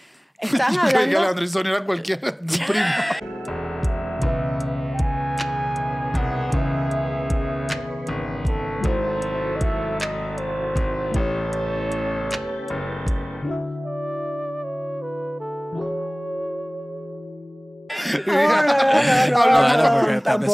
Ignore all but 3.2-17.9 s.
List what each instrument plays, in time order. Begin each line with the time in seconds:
Already playing: tonewheel organ C3 F#3 G#3 E4, horn section F#3 A3 E4 A4, fm electric piano G#3 E4 F#4 A4 C5 F#5
3.45 grand piano E1, closed hi-hat
3.83 flugelhorn E5, kick, closed hi-hat
4.19 grand piano C#2, fm electric piano B2 C#4, tonewheel organ B2 B3 C#4, kick, closed hi-hat
4.23 fm electric piano E3 B4
4.28 fm electric piano E5
4.61 closed hi-hat
4.94 flugelhorn G5
4.99 flugelhorn G#5, kick, closed hi-hat
5.38 horn section D#3 E3 G#3 G#4, clap, closed hi-hat
5.76 closed hi-hat
6.14 grand piano C2, flugelhorn F#5, kick, closed hi-hat
6.50 grand piano C#2, fm electric piano C#3 C#4, kick, closed hi-hat
6.54 fm electric piano E3 B4, flugelhorn E5
6.59 fm electric piano E5
6.91 closed hi-hat
7.30 kick, closed hi-hat
7.69 grand piano G#1, clap, closed hi-hat
8.07 grand piano G#1, closed hi-hat
8.45 flugelhorn A4, kick, closed hi-hat
8.80 tonewheel organ C3 F#3 E4 A4, horn section F#3 A3 E4 A4, fm electric piano G#3 F#4 A4, kick, closed hi-hat
8.85 grand piano G#1, fm electric piano E4 C5, flugelhorn C5
9.22 closed hi-hat
9.56 flugelhorn D#5
9.61 flugelhorn E5, kick, closed hi-hat
10.00 flugelhorn D#5, clap, closed hi-hat
10.38 flugelhorn C5, closed hi-hat
10.76 grand piano G#1, kick, closed hi-hat
11.12 tonewheel organ C#3 B3 G4, fm electric piano A3 E4, horn section A3 A4, kick, closed hi-hat
11.16 grand piano A1, horn section E3 C#4, fm electric piano G4 B4, flugelhorn C#5
11.20 fm electric piano C#5
11.53 closed hi-hat
11.92 closed hi-hat
12.31 grand piano F#1, clap, closed hi-hat
12.68 grand piano F#1, closed hi-hat
13.07 kick, closed hi-hat
13.43 fm electric piano D3 D4 E4
13.49 fm electric piano F#4 E5
13.85 flugelhorn D5
14.64 flugelhorn C#5
15.02 flugelhorn B4
15.40 flugelhorn A4
15.72 fm electric piano E3 E4
15.77 fm electric piano F#4 G#4, flugelhorn C#5
15.81 fm electric piano C#5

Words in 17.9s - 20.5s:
No, no, no, no, no, Hablando- no, porque también tampoco.